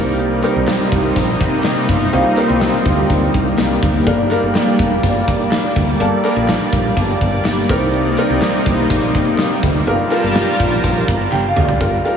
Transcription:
0.00 0.41 C2 medium
0.00 4.02 C3 medium
0.00 0.38 G3 medium
0.00 9.83 G3 medium
0.00 7.65 A#3 medium
0.00 0.38 C4 medium
0.00 0.38 D#4 medium
0.00 4.02 D#4 medium
0.00 0.38 A#4 medium
0.00 1.85 D5 medium
0.19 closed hi-hat medium
0.43 1.29 G3 medium
0.43 1.29 C4 medium
0.43 1.29 D#4 medium
0.43 1.30 A#4 medium
0.43 clap medium
0.43 closed hi-hat medium
0.56 0.65 C2 medium
0.68 snare loud
0.68 clap medium
0.68 closed hi-hat medium
0.92 1.10 C2 medium
0.92 kick medium
0.92 closed hi-hat medium
1.16 1.34 A#1 medium
1.16 kick medium
1.16 closed hi-hat loud
1.40 kick medium
1.40 closed hi-hat medium
1.64 snare loud
1.64 clap medium
1.64 closed hi-hat medium
1.89 2.07 G1 medium
1.89 4.04 C4 medium
1.89 kick medium
1.89 open hi-hat medium
2.12 2.22 C2 loud
2.12 2.34 G3 medium
2.12 2.34 C4 medium
2.12 2.34 D#4 medium
2.12 2.35 F4 medium
2.12 closed hi-hat medium
2.36 3.23 G3 medium
2.36 3.23 C4 medium
2.36 3.23 D#4 medium
2.36 3.23 A#4 medium
2.36 clap medium
2.36 closed hi-hat medium
2.49 2.67 C2 medium
2.61 snare loud
2.61 clap medium
2.61 closed hi-hat medium
2.86 3.04 D2 medium
2.86 kick medium
2.86 closed hi-hat medium
3.10 3.28 D2 medium
3.10 kick medium
3.10 closed hi-hat loud
3.34 3.52 C2 medium
3.34 kick medium
3.34 closed hi-hat medium
3.58 3.76 C2 medium
3.58 snare loud
3.58 clap medium
3.58 closed hi-hat medium
3.83 4.01 D2 medium
3.83 kick medium
3.83 open hi-hat medium
4.06 4.34 G1 loud
4.06 4.28 G3 medium
4.06 4.28 A#3 medium
4.06 4.28 D4 medium
4.06 4.28 A#4 medium
4.06 11.77 D5 medium
4.06 kick loud
4.06 closed hi-hat medium
4.30 5.16 G3 medium
4.30 5.16 A#3 medium
4.30 5.16 D4 medium
4.30 5.17 A#4 medium
4.30 clap medium
4.30 closed hi-hat medium
4.43 4.52 G1 medium
4.55 snare loud
4.55 clap medium
4.55 closed hi-hat medium
4.79 4.97 F1 medium
4.79 kick medium
4.79 closed hi-hat medium
5.03 5.21 G1 medium
5.03 kick medium
5.03 closed hi-hat loud
5.28 kick medium
5.28 closed hi-hat medium
5.51 snare loud
5.51 clap medium
5.51 closed hi-hat medium
5.76 5.94 D2 medium
5.76 kick medium
5.76 open hi-hat medium
5.99 6.09 G1 medium
5.99 6.21 G3 medium
5.99 6.21 A#3 medium
5.99 6.21 D4 medium
5.99 6.22 A4 medium
5.99 closed hi-hat medium
6.24 7.10 G3 medium
6.24 7.10 A#3 medium
6.24 7.10 D4 medium
6.24 7.10 A#4 medium
6.24 clap medium
6.24 closed hi-hat medium
6.36 6.54 A#1 medium
6.48 snare loud
6.48 clap medium
6.48 closed hi-hat medium
6.73 6.91 A#1 medium
6.73 kick medium
6.73 closed hi-hat medium
6.97 7.15 G1 loud
6.97 kick medium
6.97 closed hi-hat loud
7.21 7.39 G1 medium
7.21 kick medium
7.21 closed hi-hat medium
7.45 7.63 G1 medium
7.45 snare loud
7.45 clap medium
7.45 closed hi-hat medium
7.69 8.15 C2 loud
7.69 9.85 C3 medium
7.69 8.12 G3 medium
7.69 9.85 A#3 medium
7.69 8.12 C4 medium
7.69 9.85 D#4 medium
7.69 8.12 D#4 medium
7.69 8.13 A#4 loud
7.69 kick loud
7.69 open hi-hat medium
7.94 closed hi-hat medium
8.17 9.03 G3 medium
8.17 9.03 C4 medium
8.17 9.04 D#4 medium
8.17 9.04 A#4 medium
8.17 clap medium
8.17 closed hi-hat medium
8.30 8.39 C2 medium
8.42 snare loud
8.42 clap medium
8.42 closed hi-hat medium
8.66 8.84 C2 medium
8.66 kick medium
8.66 closed hi-hat medium
8.90 9.08 A#1 loud
8.90 kick medium
8.90 closed hi-hat loud
9.15 kick medium
9.15 closed hi-hat medium
9.38 snare loud
9.38 clap medium
9.38 closed hi-hat medium
9.63 9.81 D2 medium
9.63 kick medium
9.63 open hi-hat medium
9.86 9.96 G1 loud
9.86 10.08 G3 medium
9.86 11.79 G3 medium
9.86 10.08 D4 medium
9.86 11.79 F4 medium
9.86 10.09 F4 medium
9.86 11.79 A#4 medium
9.86 10.09 A#4 medium
9.86 11.79 A5 medium
9.86 closed hi-hat medium
10.11 10.97 G3 medium
10.11 10.97 D4 medium
10.11 10.97 F4 medium
10.11 10.97 A#4 medium
10.11 clap medium
10.11 closed hi-hat medium
10.24 10.42 G1 medium
10.35 snare loud
10.35 clap medium
10.35 closed hi-hat medium
10.60 10.78 A#1 medium
10.60 kick medium
10.60 closed hi-hat medium
10.84 11.02 A#1 medium
10.84 kick medium
10.84 closed hi-hat loud
11.08 11.26 G1 medium
11.08 11.31 A#5 medium
11.08 kick medium
11.08 closed hi-hat medium
11.32 11.51 G1 medium
11.32 11.47 G5 medium
11.32 clap medium
11.32 high tom medium
11.48 11.63 F5 medium
11.56 11.75 D2 medium
11.56 mid tom medium
11.65 11.80 D5 medium
11.69 floor tom medium
11.80 11.99 G1 loud
11.80 12.02 G3 medium
11.80 12.02 D4 medium
11.80 12.02 F4 medium
11.80 12.02 A#4 medium
11.80 kick loud
11.80 closed hi-hat medium
12.04 12.17 G3 medium
12.04 12.17 D4 medium
12.04 12.17 F4 medium
12.04 12.17 A#4 medium
12.04 closed hi-hat medium

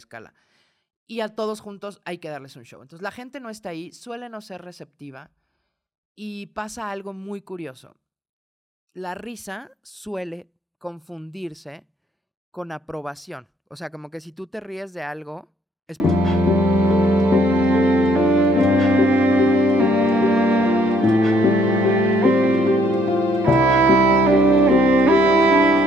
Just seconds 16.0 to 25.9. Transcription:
16.03 18.54 F2 soft
16.03 17.34 G3 medium
16.03 21.03 F4 soft
16.03 18.57 A4 soft
16.03 18.58 C5 soft
16.47 17.16 G3 soft
16.91 17.59 A4 soft
17.32 18.00 G3 soft
17.32 18.17 C4 medium
17.74 18.41 A4 soft
18.15 18.56 D4 medium
18.15 18.58 F4 soft
18.57 20.99 G2 medium
18.57 19.82 C4 medium
18.57 23.47 G4 soft
18.57 21.04 D5 soft
18.99 19.65 G3 soft
19.39 20.05 G4 soft
19.80 20.46 G3 soft
19.80 21.02 A#3 medium
20.22 20.87 G4 soft
20.63 21.04 F4 soft
21.03 23.43 A2 medium
21.03 22.26 A3 medium
21.03 23.44 F4 soft
21.03 25.86 C5 medium
21.44 22.09 G3 soft
21.85 22.49 G4 soft
22.24 22.90 G3 soft
22.24 22.65 C4 medium
22.66 23.31 G4 medium
23.08 23.48 F4 soft
23.47 25.86 C2 medium
23.47 25.86 D4 medium
23.47 24.28 E4 loud
23.47 25.86 G4 medium
23.89 24.54 G3 medium
24.27 24.70 D4 medium
24.27 24.94 G4 medium
24.69 25.35 G3 medium
24.69 25.10 C4 medium
25.09 25.86 E4 loud
25.09 25.75 G4 medium
25.51 25.86 D4 medium

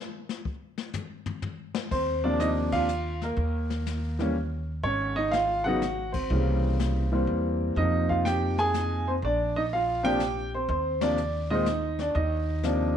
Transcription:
0.29 snare medium
0.45 kick medium
0.78 snare soft
0.93 floor tom medium
0.93 hi-hat pedal medium
1.26 floor tom medium
1.42 floor tom loud
1.75 snare loud
1.91 3.34 D#2 medium
1.91 2.23 C4 medium
1.91 2.25 C5 medium
1.91 brush sweep soft
1.91 kick medium
1.91 crash medium
2.24 2.86 C3 medium
2.24 2.86 F3 medium
2.24 2.87 A#3 medium
2.24 2.87 D4 medium
2.24 2.39 D5 medium
2.40 2.49 D#4 medium
2.40 2.47 D#5 medium
2.40 snare medium
2.40 hi-hat pedal medium
2.72 3.19 F4 medium
2.72 3.23 F5 loud
2.72 kick medium
2.72 ride medium
2.89 hi-hat pedal medium
3.22 4.17 A#3 medium
3.22 4.16 A#4 medium
3.22 snare soft
3.37 4.79 D#2 medium
3.37 brush sweep soft
3.70 snare soft
3.86 snare medium
3.86 hi-hat pedal medium
4.19 4.34 E3 medium
4.19 4.34 G3 medium
4.19 4.34 A#3 medium
4.19 4.35 C#4 medium
4.19 snare soft
4.83 6.26 G#1 medium
4.83 5.15 C#4 medium
4.83 5.17 C#5 medium
4.83 brush sweep soft
5.16 5.33 D#4 medium
5.16 5.33 D#5 medium
5.31 5.62 F5 medium
5.31 snare medium
5.31 hi-hat pedal medium
5.36 5.64 F4 medium
5.64 5.80 C#3 medium
5.64 5.81 F#3 medium
5.64 5.81 B3 medium
5.64 5.81 D#4 medium
5.64 6.12 F#4 medium
5.64 6.10 F#5 medium
5.82 snare medium
5.82 hi-hat pedal medium
6.12 7.08 C4 medium
6.12 7.07 C5 medium
6.12 kick medium
6.12 ride medium
6.30 7.24 C2 medium
6.30 7.06 C#3 medium
6.30 7.05 E3 soft
6.30 7.06 G3 soft
6.30 7.06 A#3 soft
6.30 brush sweep soft
6.79 snare medium
6.79 hi-hat pedal medium
7.12 7.74 E3 medium
7.12 7.74 G3 medium
7.12 7.74 A#3 medium
7.12 7.74 C4 medium
7.27 7.73 E2 medium
7.76 9.19 F2 medium
7.76 9.13 C3 medium
7.76 9.13 F3 medium
7.76 9.14 A#3 soft
7.76 9.14 D#4 medium
7.76 8.07 D#5 medium
7.76 brush sweep soft
8.09 8.25 F4 medium
8.09 8.26 F5 medium
8.09 kick soft
8.25 8.57 G4 medium
8.25 8.55 G5 medium
8.25 snare medium
8.25 hi-hat pedal medium
8.58 9.04 G#4 medium
8.58 9.09 G#5 medium
8.58 snare soft
8.74 snare medium
8.74 hi-hat pedal medium
9.07 9.14 C4 medium
9.07 9.12 C5 medium
9.22 10.65 A#1 medium
9.22 9.57 D5 medium
9.22 brush sweep soft
9.26 9.55 D4 medium
9.56 9.63 D#4 medium
9.56 9.61 D#5 medium
9.73 10.04 F4 medium
9.73 10.06 F5 medium
10.03 10.19 C3 medium
10.03 10.19 F3 medium
10.03 10.19 A#3 medium
10.03 10.20 D4 medium
10.03 10.51 G4 medium
10.03 10.50 G5 loud
10.20 snare medium
10.20 hi-hat pedal medium
10.54 10.70 C4 medium
10.54 10.68 C5 medium
10.69 12.11 D#2 medium
10.69 11.01 C4 medium
10.69 11.03 C5 medium
10.69 brush sweep soft
11.01 11.17 C3 medium
11.01 11.17 F3 medium
11.01 11.17 A#3 medium
11.01 11.17 D4 medium
11.01 11.52 D5 medium
11.01 snare medium
11.01 ride medium
11.18 hi-hat pedal soft
11.50 11.65 A#2 medium
11.50 11.65 D#3 medium
11.50 11.66 G#3 medium
11.50 11.66 C4 medium
11.50 11.97 D#4 medium
11.50 11.96 D#5 medium
11.66 snare medium
11.66 hi-hat pedal medium
11.99 12.12 D4 medium
11.99 12.09 D5 medium
11.99 snare soft
12.11 12.15 D5 medium
12.15 12.97 D#2 medium
12.15 12.97 D#4 medium
12.15 12.97 D#5 medium
12.15 brush sweep soft
12.63 12.93 C3 medium
12.63 12.94 F3 medium
12.63 12.94 A#3 medium
12.63 12.94 D4 medium
12.63 snare medium
12.63 hi-hat pedal medium

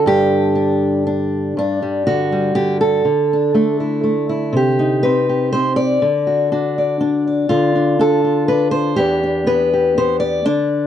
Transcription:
0.00 1.56 D3 medium
0.00 0.55 D4 soft
0.06 1.52 G2 medium
0.06 1.56 G4 loud
0.55 1.05 D4 soft
1.07 1.53 D4 medium
1.57 3.02 G2 medium
1.57 2.06 D4 medium
1.82 2.31 G3 soft
2.07 2.54 D3 soft
2.07 3.05 F#4 medium
2.32 3.06 G3 soft
2.55 3.04 D3 medium
2.55 2.80 G4 medium
2.81 3.79 A4 medium
3.05 5.02 D3 medium
3.33 3.55 D4 soft
3.54 4.02 A3 medium
3.54 4.56 D4 soft
3.80 4.28 E4 soft
4.04 4.50 A3 medium
4.29 4.54 E4 soft
4.53 5.98 C3 medium
4.53 5.28 G4 medium
4.79 5.99 D#4 soft
5.03 5.53 C4 medium
5.03 5.52 B4 medium
5.29 5.99 G4 soft
5.53 5.99 C4 medium
5.53 5.76 C5 medium
5.76 6.75 D5 medium
6.02 7.49 D3 medium
6.27 6.51 F#4 soft
6.52 7.00 D4 medium
6.52 7.48 F#4 soft
6.78 7.27 D5 soft
7.01 7.75 D4 medium
7.27 8.00 D5 soft
7.49 8.98 D3 medium
7.49 8.23 F4 medium
7.75 7.99 D4 soft
7.99 8.49 D4 medium
7.99 8.48 A4 medium
8.24 8.96 F4 soft
8.48 8.99 D4 medium
8.48 8.71 B4 medium
8.71 8.97 C5 medium
8.96 10.45 E2 medium
8.96 9.45 B3 soft
8.96 9.23 D4 soft
8.96 9.71 G4 medium
9.23 10.45 D4 soft
9.46 9.96 B3 medium
9.46 9.97 B4 medium
9.73 10.44 G4 soft
9.98 10.44 B3 medium
9.98 10.19 C5 medium
10.20 10.45 D5 medium
10.45 10.86 D3 medium
10.45 10.86 D4 medium

